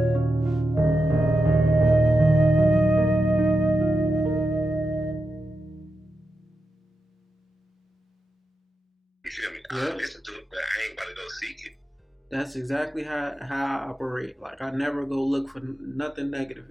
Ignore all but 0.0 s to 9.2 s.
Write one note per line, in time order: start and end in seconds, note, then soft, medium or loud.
0.00 0.82 D#2 soft
0.00 0.81 A#2 soft
0.00 0.13 C#4 soft
0.00 0.44 F4 soft
0.00 3.45 F#4 soft
0.00 0.15 C#5 medium
0.15 0.81 C#4 soft
0.45 3.79 F4 soft
0.74 5.13 D#1 soft
0.74 5.10 D#5 soft
1.10 5.46 A#1 soft
1.45 5.81 D#2 soft
1.81 6.17 A#2 soft
2.19 6.55 D#3 soft
2.58 6.92 F#3 soft
2.97 6.92 A#3 soft
3.38 6.92 D#4 soft
3.81 6.92 F4 soft
4.25 6.93 A#4 soft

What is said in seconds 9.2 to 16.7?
You feel me? Yeah. I listen to it, but I ain't about to go seek it. That's exactly how how I operate. Like I never go look for nothing negative.